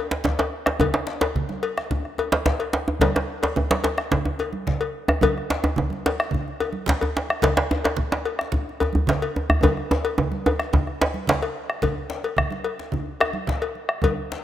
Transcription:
0.11 djembe slap
0.24 bombo low, djembe slap, djembe tone, low conga
0.38 cowbell, djembe slap, high conga
0.66 bombo rim, djembe slap, high conga
0.80 bombo rim, bombo low, cowbell, djembe tone, high conga, djembe bass, low conga
0.94 djembe slap
1.07 djembe slap
1.21 cowbell, djembe slap
1.35 bombo low, low conga
1.49 djembe tone, high conga
1.63 cowbell
1.77 bombo rim, djembe slap
1.91 bombo low, low conga, djembe bass
2.05 bombo rim
2.18 bombo rim, cowbell, djembe slap, djembe tone
2.32 djembe slap, high conga
2.46 bombo rim, bombo low, djembe slap, low conga
2.59 bombo rim, cowbell
2.73 bombo rim, djembe slap
2.88 djembe tone
3.00 bombo low, cowbell, djembe slap, high conga, djembe tone, low conga, djembe bass
3.15 bombo rim, djembe slap
3.43 cowbell, djembe slap
3.56 bombo low, djembe tone, low conga
3.71 djembe slap, high conga, djembe tone
3.84 cowbell, djembe slap
3.98 bombo rim, djembe slap
4.11 bombo low, djembe slap, low conga, djembe bass
4.25 djembe slap, djembe tone
4.39 cowbell, djembe tone
4.53 high conga
4.67 bombo low, djembe slap, low conga
4.80 cowbell, high conga
5.08 bombo rim, high conga, djembe tone
5.21 bombo low, cowbell, high conga, djembe tone, low conga, djembe bass
5.38 bombo rim, djembe slap
5.50 djembe slap
5.64 djembe slap, djembe tone
5.76 bombo low, djembe tone, low conga
5.90 djembe slap, high conga, djembe tone
6.06 cowbell, djembe slap
6.20 bombo rim, djembe slap
6.31 bombo low, low conga, djembe bass
6.48 djembe slap
6.60 cowbell, djembe tone
6.73 high conga
6.86 bombo low, djembe slap, low conga
7.01 cowbell, high conga, djembe tone
7.17 djembe slap
7.29 bombo rim, high conga
7.42 bombo low, cowbell, djembe slap, high conga, djembe tone, low conga, djembe bass
7.57 bombo rim, djembe slap
7.71 djembe slap, djembe tone
7.84 cowbell, djembe slap
7.97 bombo low, low conga
8.12 djembe slap, djembe tone
8.25 cowbell, djembe slap
8.39 bombo rim, djembe slap
8.52 bombo low, low conga, djembe bass
8.69 djembe slap
8.80 cowbell, djembe tone
8.83 djembe tone
8.93 high conga, djembe bass
9.07 bombo low, djembe slap, low conga
9.21 cowbell, high conga
9.36 djembe tone
9.49 bombo rim, high conga, djembe bass
9.63 bombo low, cowbell, high conga, djembe tone, low conga, djembe bass
9.77 bombo rim, high conga
9.91 djembe slap, djembe tone
10.05 cowbell
10.18 bombo low, djembe tone, low conga
10.32 djembe slap, high conga, djembe tone
10.46 cowbell, djembe tone
10.59 bombo rim, djembe slap
10.73 bombo low, djembe tone, low conga, djembe bass
10.87 bombo rim
11.01 djembe slap, djembe tone
11.14 djembe slap, high conga
11.27 bombo low, djembe slap, low conga
11.42 bombo rim, cowbell, djembe slap, high conga
11.70 bombo rim
11.82 bombo rim, bombo low, cowbell, high conga, djembe tone, low conga, djembe bass
12.10 djembe slap
12.23 cowbell, high conga
12.37 bombo rim, bombo low, low conga
12.50 high conga, djembe tone
12.64 cowbell, djembe slap
12.79 djembe slap
12.92 bombo low, high conga, low conga, djembe bass
13.20 bombo rim, cowbell, djembe tone
13.33 bombo rim, high conga
13.47 bombo low, djembe slap, low conga
13.62 bombo rim, cowbell, djembe slap
13.75 high conga
13.89 bombo rim
14.02 bombo rim, bombo low, cowbell, high conga, djembe tone, low conga, djembe bass
14.32 djembe slap

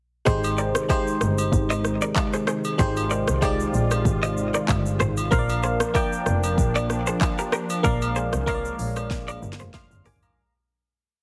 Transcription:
0.25 G#1 C3 D#3 G#3 D#4 G4 G#4 C5, kick, shaker
0.44 high agogo, shaker
0.58 A#4 D5, shaker
0.75 cross-stick, shaker
0.88 G#3 D#4 G4 G#4 C5, kick, high agogo, low woodblock, shaker
1.07 shaker
1.21 G1, cross-stick, shaker
1.38 high agogo, shaker
1.53 G#1, kick, shaker
1.70 C5 D#5, high agogo, shaker
1.85 cross-stick, shaker
2.02 A#4 D5, shaker
2.16 kick, clap, high agogo, low woodblock, shaker
2.33 G#4 C5, shaker
2.47 G#4 C5, cross-stick, shaker
2.65 high agogo, shaker
2.78 G#1 G#3 D#4 F4 G4 G#4 C5, kick, shaker
2.97 high agogo, shaker
3.11 A#4 D5, shaker
3.28 C2, cross-stick, shaker
3.41 G#3 D#4 G4 G#4 C5 D5, kick, high agogo, low woodblock, shaker
3.60 shaker
3.74 A#1, shaker
3.91 cross-stick, high agogo, shaker
4.05 G#1, kick, shaker
4.23 C5 D#5, high agogo, shaker
4.37 shaker
4.54 A#4 D5, cross-stick, shaker
4.69 G1, kick, clap, high agogo, low woodblock, shaker
4.86 shaker
5.00 G#1 G#4 C5, cross-stick, shaker
5.17 high agogo, shaker
5.31 A#1 F3 A#3 D4 F4 A#4 C5 F5, kick, shaker
5.39 D5
5.49 high agogo, shaker
5.63 G#4 C5, shaker
5.80 cross-stick, shaker
5.94 A#3 F4 A#4 D5 G5, kick, high agogo, low woodblock, shaker
6.13 shaker
6.26 F1, cross-stick, shaker
6.44 high agogo, shaker
6.58 A#1, kick, shaker
6.75 A#4 D5, high agogo, shaker
6.90 cross-stick, shaker
7.07 G#4 C5, shaker
7.21 kick, clap, high agogo, low woodblock, shaker
7.39 G4 A#4, shaker
7.52 G4 A#4, cross-stick, shaker
7.70 high agogo, shaker
7.83 A#1 G#3 A#3 F4 A#4 D5 F5, kick, shaker
8.02 high agogo, shaker
8.16 G#4 C5, shaker
8.33 C2, cross-stick, shaker
8.46 A#3 F4 A#4 C#5 F5, kick, high agogo, low woodblock, shaker
8.54 D5
8.65 shaker
8.79 A#1, open hi-hat, shaker
8.96 cross-stick, high agogo, shaker
9.11 kick, snare, shaker
9.28 A#4 D5, high agogo, shaker
9.42 G1, shaker
9.53 snare
9.60 F1 G#4 C5, shaker
9.74 C6 F6, kick, snare, high agogo, low woodblock, shaker
9.91 G1, floor tom, shaker
10.05 G#1 G4 A#4 G#5 D6, open hi-hat, shaker
10.16 floor tom
10.23 F5 A#5, high agogo, shaker

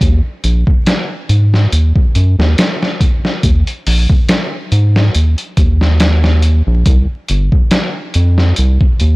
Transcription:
0.01 D#2, kick, closed hi-hat
0.44 A#1, closed hi-hat
0.67 kick
0.86 snare, closed hi-hat
1.29 G#2, closed hi-hat
1.54 snare
1.72 D#2, closed hi-hat
1.96 kick
2.15 F#2, closed hi-hat
2.39 D#2, snare
2.58 snare, closed hi-hat
2.83 snare
3.01 kick, closed hi-hat
3.25 snare
3.43 D#2, kick, closed hi-hat
3.67 closed hi-hat
3.87 A#1, open hi-hat
4.10 kick
4.29 snare, closed hi-hat
4.72 G#2, closed hi-hat
4.96 snare
5.15 D#2, closed hi-hat
5.38 closed hi-hat
5.57 D#2, kick, closed hi-hat
5.81 snare
6.00 snare, closed hi-hat
6.24 snare
6.42 closed hi-hat
6.67 A#1
6.86 C2, kick, closed hi-hat
7.28 G1, closed hi-hat
7.52 kick
7.71 snare, closed hi-hat
8.14 F2, closed hi-hat
8.38 snare
8.56 C2, closed hi-hat
8.81 kick
9.00 D#2, closed hi-hat

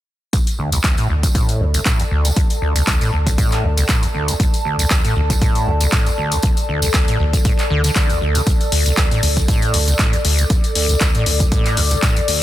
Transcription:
0.33 D2 A4, kick, closed hi-hat, tambourine
0.46 D5, closed hi-hat, tambourine
0.58 D2
0.72 C2, closed hi-hat, tambourine
0.84 D2, kick, clap, closed hi-hat, tambourine
0.97 A2, closed hi-hat, tambourine
1.09 D2
1.23 D#2, kick, closed hi-hat, tambourine
1.35 A2 A5, kick, closed hi-hat, tambourine
1.49 closed hi-hat, tambourine
1.60 D2 F2
1.74 C2, closed hi-hat, tambourine
1.85 A2, kick, clap, closed hi-hat, tambourine
1.99 D2, closed hi-hat, tambourine
2.11 D2
2.25 C2, closed hi-hat, tambourine
2.36 D2, kick, closed hi-hat, tambourine
2.50 closed hi-hat, tambourine
2.62 D2
2.76 C2, closed hi-hat, tambourine
2.87 D2, kick, clap, closed hi-hat, tambourine
3.01 A2, closed hi-hat, tambourine
3.13 D2
3.27 D#2, kick, closed hi-hat, tambourine
3.38 A2, kick, closed hi-hat, tambourine
3.52 clap, closed hi-hat, tambourine
3.63 D2 F2
3.77 C2, closed hi-hat, tambourine
3.88 A2, kick, clap, closed hi-hat, tambourine
4.03 D2, closed hi-hat, tambourine
4.14 D2
4.28 C2, closed hi-hat, tambourine
4.40 D2, kick, closed hi-hat, tambourine
4.54 closed hi-hat, tambourine
4.65 D2
4.79 C2, closed hi-hat, tambourine
4.90 D2, kick, clap, closed hi-hat
5.05 A2, closed hi-hat, tambourine
5.16 D2
5.30 D#2, kick, closed hi-hat, tambourine
5.42 A2, kick, closed hi-hat, tambourine
5.55 closed hi-hat, tambourine
5.67 D2 F2
5.80 C2, closed hi-hat, tambourine
5.92 A2, kick, clap, closed hi-hat, tambourine
6.06 D2, closed hi-hat, tambourine
6.18 D2
6.32 C2, closed hi-hat, tambourine
6.42 D2, kick, closed hi-hat, tambourine
6.57 closed hi-hat, tambourine
6.69 D2
6.82 C2, closed hi-hat, tambourine
6.94 D2, kick, clap, closed hi-hat, tambourine
7.08 A2, closed hi-hat, tambourine
7.20 D2
7.33 D#2, kick, closed hi-hat, tambourine
7.45 A2, kick, closed hi-hat, tambourine
7.59 clap, closed hi-hat, tambourine
7.70 D2 D3
7.84 D3, closed hi-hat, tambourine
7.95 D3, kick, clap, closed hi-hat, tambourine
8.10 D2, closed hi-hat, tambourine
8.21 D2
8.35 D3, closed hi-hat, tambourine
8.47 D2, kick, closed hi-hat, tambourine
8.61 closed hi-hat, tambourine
8.72 D2, open hi-hat
8.86 C2, closed hi-hat, tambourine
8.97 D2, kick, clap, closed hi-hat
9.11 A2, closed hi-hat, tambourine
9.23 D2, open hi-hat
9.37 D#2, kick, closed hi-hat, tambourine
9.48 A2 D6, kick, closed hi-hat, tambourine
9.62 closed hi-hat, tambourine
9.74 D2 F2, open hi-hat
9.88 C2, closed hi-hat, tambourine
9.99 A2, kick, clap, closed hi-hat
10.13 D2, closed hi-hat, tambourine
10.25 D2, open hi-hat
10.38 C2, closed hi-hat, tambourine
10.50 D2, kick, closed hi-hat, tambourine
10.64 closed hi-hat, tambourine
10.75 D2, open hi-hat
10.89 C2, closed hi-hat, tambourine
11.01 D2, kick, clap, closed hi-hat, tambourine
11.15 A2, closed hi-hat, tambourine
11.26 D2, open hi-hat
11.40 D#2, kick, closed hi-hat, tambourine
11.52 A2, kick, closed hi-hat, tambourine
11.65 clap, closed hi-hat, tambourine
11.77 D2 F2, open hi-hat
11.91 C2, closed hi-hat, tambourine
12.02 A2, kick, clap, closed hi-hat, tambourine
12.16 D2, closed hi-hat, tambourine
12.28 D2, open hi-hat

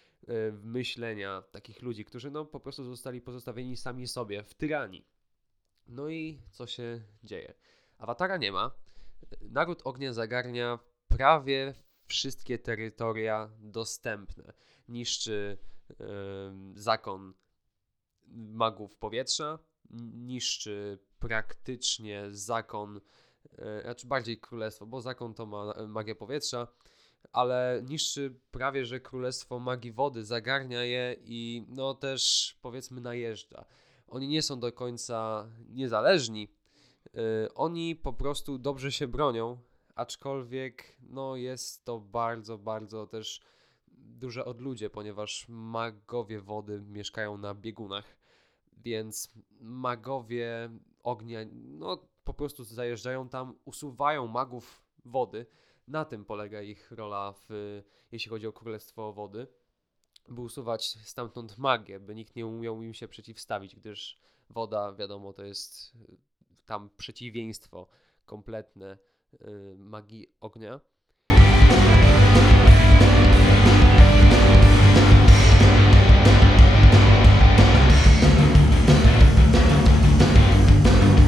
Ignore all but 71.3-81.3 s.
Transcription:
Already playing: D4
71.36 G1 G2 D3 G3 G4 G5, kick, open hi-hat
71.40 B3 D4
71.52 G1 G4 G5
71.62 kick
71.68 G1 F#4 F#5, snare, open hi-hat
71.85 G1 G2 D3 G3 B3 D4 E4 E5
71.94 kick
72.01 G1 G2 D3 G3 B3 D4 D5, kick, open hi-hat
72.18 G1 G2 D3 G3 B3 B4
72.34 G1 G2 D3 G3, snare, open hi-hat
72.51 G1, kick
72.65 G1 G2 D3 G3 B3 E4 E5, kick, open hi-hat
72.70 D4
72.83 G1
72.92 kick
72.99 G1 D4 D5, snare, open hi-hat
73.15 G1 G2 D3 G3 B3 D4
73.25 kick
73.31 G1 G2 D3 G3 B3 B4, kick, open hi-hat
73.35 D4
73.48 G1 D3 G3 B3 B4
73.53 G2
73.65 G1 G2 D3 G3, snare, open hi-hat
73.80 G1 B3 B4, kick
73.97 G1 G2 D3 G3 B3 D4 D5, kick, open hi-hat
74.14 G1
74.23 kick
74.30 G1 D4 D5, snare, open hi-hat
74.46 G1 G2 D3 G3 B3 D4
74.55 kick
74.62 G1 G2 D3 G3 B3 D4, kick, open hi-hat
74.79 G1 G2 D3 G3
74.94 G1 G2 D3 G3, snare, open hi-hat
75.12 G1, kick
75.27 G1 G2 D3 G3 B3 D4 G4, kick, crash
75.43 G1 G2 D3 G3 B3 D4 G4
75.52 kick
75.59 G1 G2 D3 G3 B3 D4 G4, snare, crash
75.76 G1 G2 D3 G3 B3 D4 G4
75.93 G2 D3 G3 B3 D4 G4, kick, crash
76.09 G2 D3 G3 B3 D4 G4, kick
76.25 G1 G2 D3 G3 B3 D4 G4, snare, crash
76.41 G1 G2 D3 G3 B3 D4 G4, kick
76.58 G1 G2 D3 G3 B3 D4 G4, kick, crash
76.75 G1 G2 D3 G3 B3 D4 G4
76.83 kick
76.92 G1 G2 D3 G3 B3 D4 G4, snare, crash
77.08 G1 G2 D3 G3 B3 D4 G4
77.24 G1 G2 D3 G3 B3 D4 G4, kick, crash
77.41 G1 G2 D3 G3 B3 D4 G4, kick
77.57 G1 G2 D3 G3 B3 D4 G4, snare, crash
77.73 C2 G2 D3 G3 B3 D4 G4, snare
77.89 D2 D3 F#3 A3 D4, kick, crash
78.06 D2 D3 F#3 A3, kick, open hi-hat
78.22 D2 D3 F#3 A3, snare, open hi-hat
78.38 D3 F#3 A3, open hi-hat
78.55 D2 D3 F#3 A3, kick, open hi-hat
78.72 D2 D3 F#3 A3, open hi-hat
78.87 D2 D3 F#3 A3, snare, open hi-hat
79.04 A2 D3 F#3 A3 D4, kick, open hi-hat
79.20 D2 D3 F#3 A3, kick, open hi-hat
79.37 D2 D3 F#3 A3, kick, open hi-hat
79.53 D2 D3 F#3 A3, snare, open hi-hat
79.69 D3 F#3 A3, open hi-hat
79.85 D2 D3 F#3 A3, kick, open hi-hat
80.03 D2 D3 F#3 A3, open hi-hat
80.19 F#1 D3 F#3 A3, snare, open hi-hat
80.35 G1 G2 D3 G3, kick, open hi-hat
80.52 G1 G2 D3, open hi-hat
80.68 G1 G2 D3, kick, open hi-hat
80.84 G1 G2 D3, snare, open hi-hat
81.01 G2 D3, open hi-hat
81.18 G1 G2 D3, kick, open hi-hat

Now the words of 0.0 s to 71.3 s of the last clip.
yy, myślenia takich ludzi, którzy no po prostu zostali pozostawieni sami sobie w tyranii. No i co się dzieje? Awatara nie ma. Naród ognia zagarnia prawie wszystkie terytoria dostępne. Niszczy yy, zakon magów powietrza, niszczy praktycznie zakon, e, znaczy bardziej królestwo, bo zakon to ma magię powietrza, ale niszczy prawie że królestwo magii wody, zagarnia je i no też powiedzmy najeżdża. Oni nie są do końca niezależni, e, oni po prostu dobrze się bronią, aczkolwiek no jest to bardzo, bardzo też duże odludzie, ponieważ magowie wody mieszkają na biegunach, więc magowie ognia no po prostu zajeżdżają tam, usuwają magów wody. Na tym polega ich rola, w, jeśli chodzi o Królestwo Wody, by usuwać stamtąd magię, by nikt nie umiał im się przeciwstawić, gdyż woda, wiadomo, to jest tam przeciwieństwo kompletne y, magii ognia.